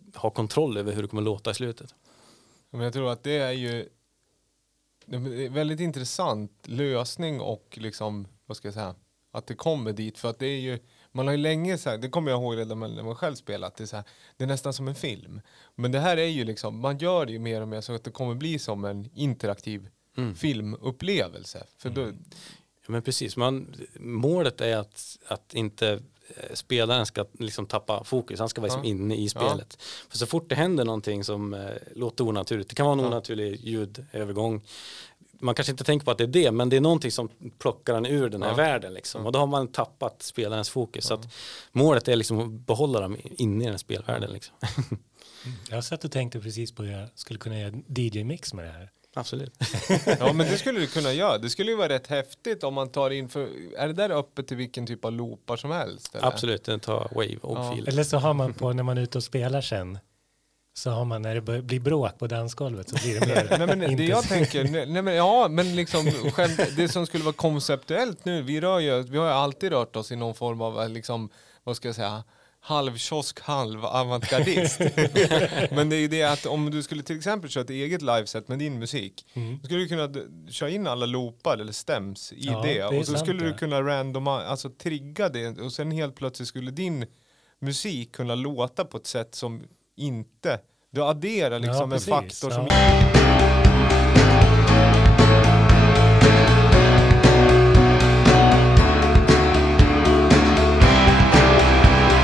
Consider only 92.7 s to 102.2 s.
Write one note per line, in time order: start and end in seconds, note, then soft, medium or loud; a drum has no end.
92.70 93.08 C2 loud
92.70 92.88 C3 medium
92.70 92.89 E3 medium
92.70 92.89 G3 medium
92.70 92.89 D4 medium
92.70 92.87 G4 loud
92.88 93.14 G3 soft
92.88 93.14 D4 medium
92.88 93.14 G4 medium
92.88 kick medium
92.88 ride medium
93.01 kick medium
93.14 93.36 C2 medium
93.14 93.40 C3 loud
93.14 93.40 E3 medium
93.14 93.40 G3 medium
93.14 93.39 D4 medium
93.14 93.38 G4 loud
93.14 snare loud
93.14 ride loud
93.39 93.62 C2 medium
93.39 93.64 G3 soft
93.39 93.65 D4 soft
93.39 93.65 G4 medium
93.39 ride medium
93.64 93.87 C2 loud
93.64 93.90 E3 medium
93.64 93.91 G3 medium
93.64 93.90 D4 medium
93.64 93.88 G4 medium
93.64 kick loud
93.64 ride loud
93.89 94.13 C2 medium
93.89 94.15 G3 soft
93.89 94.15 D4 medium
93.89 94.16 G4 medium
93.89 ride medium
94.15 94.38 G#1 loud
94.15 94.41 C3 medium
94.15 94.41 E3 medium
94.15 94.42 G3 medium
94.15 94.42 D4 medium
94.15 94.41 G4 medium
94.15 snare loud
94.15 ride loud
94.29 snare soft
94.41 94.64 A1 medium
94.41 94.67 A3 medium
94.41 94.67 C#4 medium
94.41 94.67 A4 medium
94.41 kick loud
94.41 ride medium
94.67 95.12 A1 loud
94.67 94.93 A2 medium
94.67 94.93 E3 medium
94.67 94.93 A3 loud
94.67 94.94 C#4 medium
94.67 94.91 A4 medium
94.67 ride loud
94.92 95.18 A3 medium
94.92 95.19 C#4 medium
94.92 95.18 A4 medium
94.92 ride medium
95.06 kick loud
95.18 95.41 A1 loud
95.18 95.44 A2 medium
95.18 95.44 E3 medium
95.18 95.45 A3 medium
95.18 95.45 C#4 medium
95.18 95.43 A4 loud
95.18 snare loud
95.18 ride medium
95.44 95.67 A1 loud
95.44 95.70 A3 soft
95.44 95.71 C#4 medium
95.44 95.70 A4 medium
95.44 ride medium
95.69 95.92 A1 loud
95.69 95.96 E3 medium
95.69 95.96 A3 medium
95.69 95.96 C#4 medium
95.69 95.94 A4 medium
95.69 kick loud
95.69 ride loud
95.95 96.18 A1 medium
95.95 96.22 A3 medium
95.95 96.22 C#4 medium
95.95 96.21 A4 medium
95.95 ride medium
96.21 96.43 A1 loud
96.21 96.47 A2 medium
96.21 96.47 E3 medium
96.21 96.47 A3 medium
96.21 96.47 C#4 medium
96.21 96.45 A4 loud
96.21 snare loud
96.21 ride loud
96.35 snare soft
96.46 96.69 A#1 medium
96.46 96.73 A3 medium
96.46 96.73 C#4 medium
96.46 96.72 A4 medium
96.46 ride medium
96.72 97.17 B1 loud
96.72 96.97 B2 medium
96.72 96.98 F#3 loud
96.72 96.98 B3 medium
96.72 96.98 D4 medium
96.72 96.96 F#4 loud
96.72 kick loud
96.72 ride loud
96.97 97.23 B3 soft
96.97 97.24 D4 medium
96.97 97.23 F#4 medium
96.97 kick medium
96.97 ride medium
97.11 kick medium
97.23 97.46 B1 loud
97.23 97.49 B2 loud
97.23 97.49 F#3 medium
97.23 97.49 B3 loud
97.23 97.49 D4 loud
97.23 97.47 F#4 loud
97.23 snare loud
97.23 ride loud
97.49 97.71 B1 medium
97.49 97.74 B3 soft
97.49 97.75 D4 medium
97.49 97.74 F#4 medium
97.49 ride medium
97.74 97.97 B1 loud
97.74 98.00 F#3 medium
97.74 98.00 B3 medium
97.74 98.01 D4 medium
97.74 98.00 F#4 medium
97.74 kick loud
97.74 ride loud
98.00 98.22 B1 medium
98.00 98.27 D4 medium
98.00 98.26 F#4 medium
98.00 ride medium
98.04 98.26 B3 soft
98.25 98.48 B1 loud
98.25 98.52 B2 medium
98.25 98.52 F#3 loud
98.25 98.52 B3 loud
98.25 98.52 D4 medium
98.25 98.50 F#4 loud
98.25 snare loud
98.25 ride loud
98.51 98.74 B1 loud
98.51 98.78 B3 medium
98.51 98.78 D4 medium
98.51 98.77 F#4 medium
98.51 ride medium
98.77 99.22 D2 medium
98.77 99.03 D3 medium
98.77 99.03 A3 medium
98.77 99.03 E4 loud
98.77 99.01 F#4 loud
98.77 kick loud
98.77 ride loud
99.02 99.27 A3 medium
99.02 99.27 E4 medium
99.02 99.28 F#4 medium
99.02 ride medium
99.15 kick loud
99.27 99.51 D2 loud
99.27 99.53 D3 medium
99.27 99.53 A3 medium
99.27 99.54 E4 loud
99.27 99.52 F#4 loud
99.27 snare loud
99.27 ride loud
99.53 99.76 D2 medium
99.53 99.79 A3 soft
99.53 99.80 E4 medium
99.53 99.79 F#4 medium
99.53 ride medium
99.79 100.02 D2 loud
99.79 100.04 D3 medium
99.79 100.05 A3 medium
99.79 100.05 E4 medium
99.79 100.03 F#4 medium
99.79 kick loud
99.79 ride medium
100.04 100.28 D2 loud
100.04 100.30 A3 soft
100.04 100.30 E4 medium
100.04 100.30 F#4 medium
100.04 ride medium
100.30 100.53 D2 medium
100.30 100.56 D3 medium
100.30 100.56 A3 medium
100.30 100.56 E4 loud
100.30 100.54 F#4 medium
100.30 snare loud
100.30 ride loud
100.44 snare soft
100.55 100.83 D2 medium
100.55 100.82 A3 medium
100.55 100.82 E4 medium
100.55 100.81 F#4 medium
100.55 ride medium
100.81 101.27 C2 medium
100.81 101.30 C3 medium
100.81 101.07 C3 medium
100.81 101.32 E3 loud
100.81 101.07 E3 medium
100.81 101.08 G3 medium
100.81 101.08 G3 loud
100.81 101.06 C4 loud
100.81 101.07 D4 medium
100.81 101.05 E4 loud
100.81 101.05 G4 loud
100.81 kick loud
100.81 crash loud
101.06 101.32 G3 medium
101.06 101.31 G3 medium
101.06 101.33 C4 medium
101.06 101.32 D4 medium
101.06 101.34 E4 medium
101.06 101.32 G4 medium
101.06 kick medium
101.06 ride medium
101.20 kick medium
101.31 101.56 C2 loud
101.31 101.58 C3 medium
101.31 101.83 C3 medium
101.31 101.58 E3 medium
101.31 101.82 E3 loud
101.31 101.58 G3 loud
101.31 101.59 G3 loud
101.31 101.57 C4 medium
101.31 101.58 D4 medium
101.31 101.57 E4 loud
101.31 101.56 G4 loud
101.31 snare loud
101.31 ride loud
101.57 101.82 C2 medium
101.57 101.82 G3 soft
101.57 101.82 G3 medium
101.57 101.83 C4 medium
101.57 101.83 D4 soft
101.57 101.84 E4 medium
101.57 101.83 G4 medium
101.57 ride medium
101.82 102.06 C2 loud
101.82 102.09 E3 medium
101.82 102.09 G3 medium
101.82 102.08 C4 medium
101.82 102.08 D4 medium
101.82 102.07 E4 medium
101.82 102.06 G4 medium
101.82 kick loud
101.82 ride loud
102.07 102.24 C2 medium
102.07 102.24 E3 medium
102.07 102.24 G3 medium
102.07 102.24 C4 medium
102.07 102.24 D4 medium
102.07 102.24 E4 medium
102.07 102.24 G4 medium
102.07 ride medium
102.11 102.24 C3 medium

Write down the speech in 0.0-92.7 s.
ha kontroll över hur det kommer låta i slutet. Jag tror att det är ju en väldigt intressant lösning och liksom, vad ska jag säga, att det kommer dit. För att det är ju, man har ju länge så här, det kommer jag ihåg redan när man själv spelat, det är, så här, det är nästan som en film. Men det här är ju liksom, man gör det ju mer och mer så att det kommer bli som en interaktiv Mm. filmupplevelse. För då, Ja, men precis, man, målet är att, att inte eh, spelaren ska liksom tappa fokus, han ska vara liksom Ja. inne i spelet. För så fort det händer någonting som eh, låter onaturligt, det kan vara en Ja. onaturlig ljudövergång, man kanske inte tänker på att det är det, men det är någonting som plockar den ur den här Ja. världen liksom. Och då har man tappat spelarens fokus. Så att målet är liksom att behålla dem inne i den här spelvärlden liksom. Jag satt och tänkte precis på hur jag skulle kunna göra DJ-mix med det här. Absolut. ja men det skulle du kunna göra. Det skulle ju vara rätt häftigt om man tar in för, är det där öppet till vilken typ av loopar som helst? Eller? Absolut, den tar wave och Ja. fil. Eller så har man på när man är ute och spelar sen. Så har man när det blir bråk på dansgolvet så blir det mer Nej men det jag tänker, nej, men ja men liksom själv, det som skulle vara konceptuellt nu, vi rör ju, vi har ju alltid rört oss i någon form av eh, liksom, vad ska jag säga, halv kiosk, halv avantgardist. men det är ju det att om du skulle till exempel köra ett eget liveset med din musik, Mm. då skulle du kunna köra in alla loopar eller stems i Ja, det, det och så sant, skulle du ja. kunna randoma, alltså trigga det och sen helt plötsligt skulle din musik kunna låta på ett sätt som inte, du adderar liksom Ja, en precis, faktor som ja.